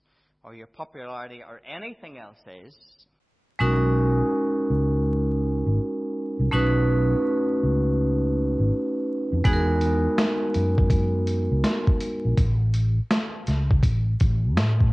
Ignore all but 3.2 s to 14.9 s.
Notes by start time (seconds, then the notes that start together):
3.59 B1 G#3 C#4 D#4 F#4 A#4
4.70 C#2
5.66 G#1
6.39 C2
6.51 B1 A3 C#4 D#4 F#4 B4
7.63 C#2
8.59 G#1
9.32 F2
9.44 E2 G#3 B3 D#4 F#4 G#4, kick, closed hi-hat
9.53 A#4
9.81 closed hi-hat
10.18 snare, closed hi-hat
10.54 F#2, closed hi-hat
10.78 kick
10.90 kick, closed hi-hat
11.27 closed hi-hat
11.51 C#2
11.64 snare, closed hi-hat
11.87 kick
12.01 closed hi-hat
12.25 A#1
12.37 A1, kick, closed hi-hat
12.74 closed hi-hat
13.11 snare, closed hi-hat
13.47 C#2, snare, closed hi-hat
13.71 kick
13.83 A1, kick, closed hi-hat
14.20 A1, kick, closed hi-hat
14.57 A2, snare, closed hi-hat
14.80 kick